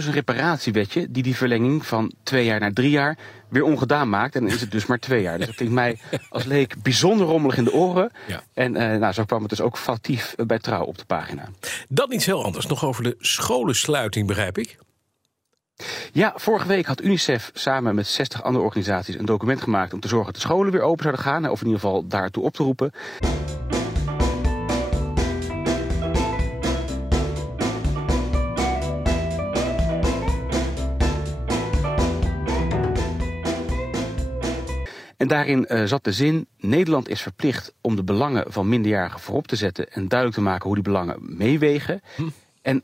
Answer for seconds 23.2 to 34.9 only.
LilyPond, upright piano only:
\new Staff \with { instrumentName = "Upright piano" } { \time 4/4 \key e \minor \tempo 4 = 124 << { r1 | r1 | r8 <d' b'>8 <c' a'>8 <fis' d''>4 r4. | r1 |
r1 | r1 | } \\ { <a d' fis' a'>4 r4 <b d' fis' b'>4 r8 <b d' fis' a'>8 | <b e' g' b'>4 r4 <c' e' a' b'>4 r8 <c' e' a' d''>8 | <a d' fis' a'>4 r4 <b d' fis' b'>4 r8 <b d' fis' b'>8 | <b e' g' b'>4 r4 <c' e' a' b'>4 r8 <c' e' a' d''>8 |
<a d' fis' a'>4 r4 <b e' g' b'>4 r8 <b e' g' d''>8 | <b e' g' b'>8 r8 <b e' g' b'>4 <c' e' a' c''>4. r8 | } >> }